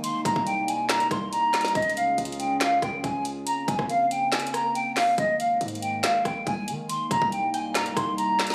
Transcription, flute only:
X:1
M:4/4
L:1/8
Q:1/4=140
K:Cphr
V:1 name="Flute"
c' b g a b c' b2 | e f z g f g a z | b a f g a b g f | e f z g f g a z |
c' b g a b c' b2 |]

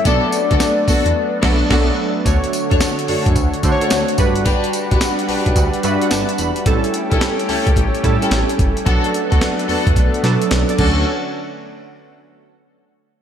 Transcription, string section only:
X:1
M:4/4
L:1/16
Q:"Swing 16ths" 1/4=109
K:D
V:1 name="String section"
[B,DFA] z2 [B,DFA] z2 [B,DFA] z3 [B,DFA]2 [B,DFA]2 z2 | z3 [DFAc] z2 [DFAc] z4 [DFAc] z4 | [DFGB] z2 [DFGB] z2 [DFGB] z8 z | z3 [CEGA] z2 [CEGA] z4 [CEGA] z4 |
[B,DFA] z2 [B,DFA] z2 [B,DFA] z6 z [CDFA]2 | z16 |]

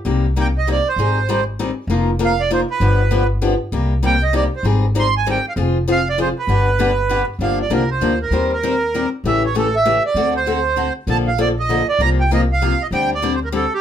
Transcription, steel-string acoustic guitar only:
X:1
M:3/4
L:1/8
Q:"Swing" 1/4=196
K:Cm
V:1 name="Steel-string acoustic guitar"
[C,G,B,EG] z [C,G,B,EG] z [C,G,B,EG] z | [E,G,CEA] z [E,G,CEA] z [E,G,CEA] z | [F,B,EFB] z [F,B,EFB] z [F,B,EFB] z | [D,F,=B,DG] z [D,F,B,DG] z [D,F,B,DG] z |
[C,G,B,EG] z [C,G,B,EG] z [C,G,B,EG] z | [E,G,CEA] z [E,G,CEA] z [E,G,CEA] z | [F,CFA] z [F,CFA] z [F,CFA] z | [D,G,=B,DG] z [D,G,B,DG] z [D,G,B,DG] z |
[K:Gm] [D,F,B,DG] z [D,F,B,DG] z [D,F,B,DG] z | [E,G,CGc] z [E,G,CGc] z [E,G,CGc] z | [^C,=E,A,^CG] z [C,E,A,CG] z [C,E,A,CG] z | [D,A,C^FA] z [D,A,CFA] z [D,A,CFA] z |
[D,F,B,DA] z [D,F,B,DA] z [D,F,B,DA] z | [C,F,B,FG] z [C,F,B,FG] z [C,F,B,FG] z | [D,G,CDG] z [D,G,CDG] z [D,G,CDG] z |]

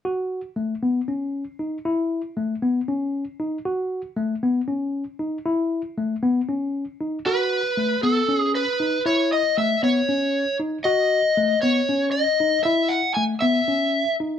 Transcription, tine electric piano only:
X:1
M:7/8
L:1/8
Q:1/4=117
K:Bmix
V:1 name="Tine electric piano"
F2 A, B, C2 D | E2 A, B, C2 D | F2 A, B, C2 D | E2 A, B, C2 D |
F2 A, B, C2 D | E2 A, B, C2 D | F2 A, B, C2 D | E2 A, B, C2 D |]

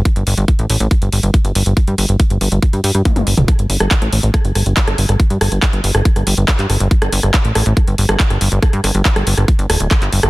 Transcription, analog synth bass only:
X:1
M:4/4
L:1/16
Q:1/4=140
K:Cdor
V:1 name="Analog synth bass" clef=bass
z G,,, G,,, G,,, z A,,, A,,, A,,, z G,,, G,,, G,,, z G,,, G,,, G,,, | z G,, G,,, G,,, z G,,, G,,, G,,, z G,, G,, G,, z G,,, G,,, D,,, | z G,,, G,,, G,,, z A,,, A,,, A,,, z G,,, G,,, G,,, z G,,, G,,, G,,, | z G,, G,,, G,,, z G,,, G,,, G,,, z G,,, G,,, G,,, z G,, G,,, G,,, |
z G,,, G,,, G,,, z A,,, A,,, A,,, z G,,, G,,, G,,, z G,,, G,,, G,,, | z G,, G,,, G,,, z G,,, G,,, G,,, z G,,, D,,, D,,, z G,,, G,,, G,,, |]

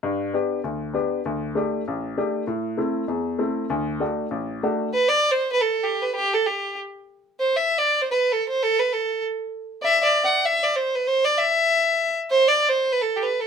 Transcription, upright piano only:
X:1
M:4/4
L:1/8
Q:"Swing" 1/4=196
K:G
V:1 name="Upright piano"
G,,2 [B,DG]2 D,,2 [B,DG]2 | D,,2 [A,DG]2 A,,,2 [A,DG]2 | A,,2 [A,CE]2 E,,2 [A,CE]2 | D,,2 [A,DF]2 A,,,2 [A,DF]2 |
z8 | z8 | z8 | z8 |
z8 | z8 | z8 |]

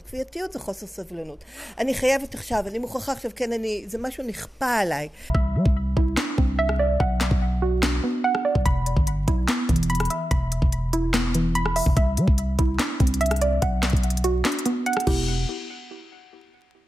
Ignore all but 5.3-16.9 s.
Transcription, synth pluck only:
X:1
M:4/4
L:1/8
Q:1/4=145
K:Clyd
V:1 name="Synth pluck"
e3 E D C e d | f3 F D B, f d | b3 E B, E, b e | b3 E B, E, b e |
e3 E D C e d | f3 F D B, f [B,EG] | z8 |]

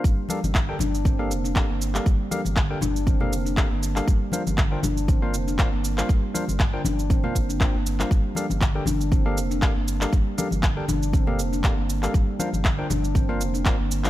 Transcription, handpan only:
X:1
M:4/4
L:1/16
Q:"Swing 16ths" 1/4=119
K:Gm
V:1 name="Handpan"
G, z G, z D, z D z C B, z D z B, z G, | G, z G, z D, z D z C B, z D z B, z G, | G, z G, z D, z D z C B, z D z B, z G, | G, z G, z D, z D z C B, z D z B, z G, |
G, z G, z D, z D z C B, z D z B, z G, | G, z G, z D, z D z C B, z D z B, z G, | G, z G, z D, z D z C B, z D z B, z G, |]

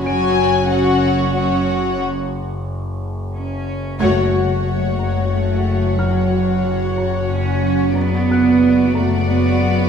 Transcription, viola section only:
X:1
M:3/4
L:1/8
Q:1/4=91
K:F#m
V:1 name="Viola section"
[F,C]2 [F,C]2 [F,C]2 | z6 | F6- | F6 |
F6 |]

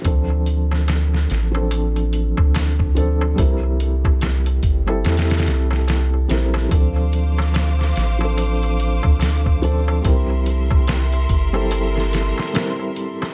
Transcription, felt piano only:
X:1
M:4/4
L:1/16
Q:"Swing 16ths" 1/4=72
K:Dm
V:1 name="Felt piano"
[F,CDA]6- [F,CDA] [F,CDA]6- [F,CDA] [F,CDA]2 | [G,CEB]6- [G,CEB] [G,CEA] z6 [G,CEB] z | [F,CDA]6- [F,CDA] [F,CDA]6- [F,CDA] [F,CDA]2 | [G,CEB]6- [G,CEB] [G,CEA] z4 [G,CEB]4 |]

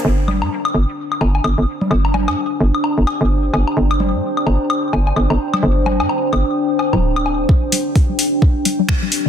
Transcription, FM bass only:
X:1
M:4/4
L:1/16
Q:"Swing 16ths" 1/4=129
K:Cm
V:1 name="FM bass" clef=bass
G,,,3 G,, z2 G,,, z3 G,,,2 G,,, G,,, z2 | G,,,3 G,, z2 G,,, z2 G,,, z G,,,3 G,,, z | G,,,3 G,, z2 G,,, z3 G,,,2 G,,, G,,, z2 | G,,,3 G,, z2 G,,, z4 D,,,4- D,,, |
z16 |]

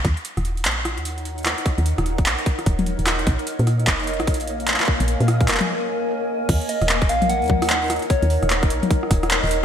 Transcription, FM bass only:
X:1
M:4/4
L:1/16
Q:"Swing 16ths" 1/4=149
K:Ebdor
V:1 name="FM bass" clef=bass
E,, z2 E,,,3 B,,,3 E,,6 z | z E,,2 E,,,3 B,,, z3 E,,,3 E,,,3 | B,,, z2 B,,3 F,,,3 B,,,6 z | z B,,,2 B,,3 F,,, z8 z |
E,, z2 E,,,3 B,,,3 E,,6 z | z E,,2 E,,,3 B,,, z3 E,,,3 E,,,3 |]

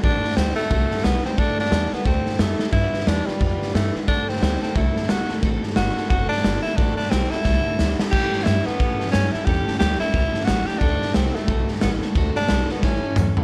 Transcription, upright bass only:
X:1
M:4/4
L:1/8
Q:"Swing" 1/4=178
K:Dmix
V:1 name="Upright bass" clef=bass
A,,, z D,, z C,, z B,,, z | A,,, z E,, z D,, z F,, z | G,, z E,, z =F,, z G,, z | z2 D,, z C,, z B,,, z |
A,,, z G,,, z F,,, z G,,, z | A,,, z B,,, z C,, z D,, z | A,, z G,, z A,, z G,, z | E,, z D,, z ^C,, z A,,, z |
D,, z C,, z B,,, z A,,, z | D,, z B,,, z A,,, z E,, z |]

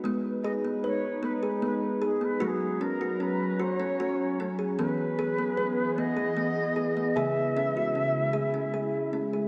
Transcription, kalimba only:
X:1
M:6/8
L:1/16
Q:3/8=51
K:G#m
V:1 name="Kalimba"
B,2 G B, B2 B, G B,2 G B, | F2 C F C2 F C F2 C G | B,2 G B, B2 B, G B,2 G B, | G2 C F C2 G C G2 C G |]
V:2 name="Kalimba" clef=bass
G,12 | F,12 | E,12 | C,12 |]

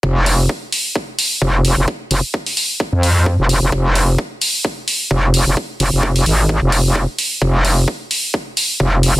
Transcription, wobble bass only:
X:1
M:4/4
L:1/16
Q:"Swing 16ths" 1/4=130
K:Fm
V:1 name="Wobble bass" clef=bass
F,,,4 z8 F,,,3 F,,, | z2 F,,, z6 F,,4 F,,,2 F,,, | F,,,4 z8 F,,,3 F,,, | z2 F,,, F,,,3 A,,,3 F,,,4 z3 |
F,,,4 z8 F,,,3 F,,, |]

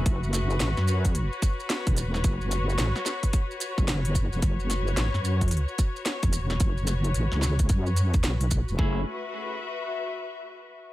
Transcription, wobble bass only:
X:1
M:4/4
L:1/16
Q:"Swing 16ths" 1/4=110
K:F#m
V:1 name="Wobble bass" clef=bass
F,,,4 A,,, F,,4 z4 E,,,3 | F,,,4 A,,, z6 F,,,4 E,,, | F,,,4 A,,, F,,4 z4 E,,,3 | F,,,4 A,,, C,,3 F,,4 B,,,3 E,,, |
F,,,2 z12 z2 |]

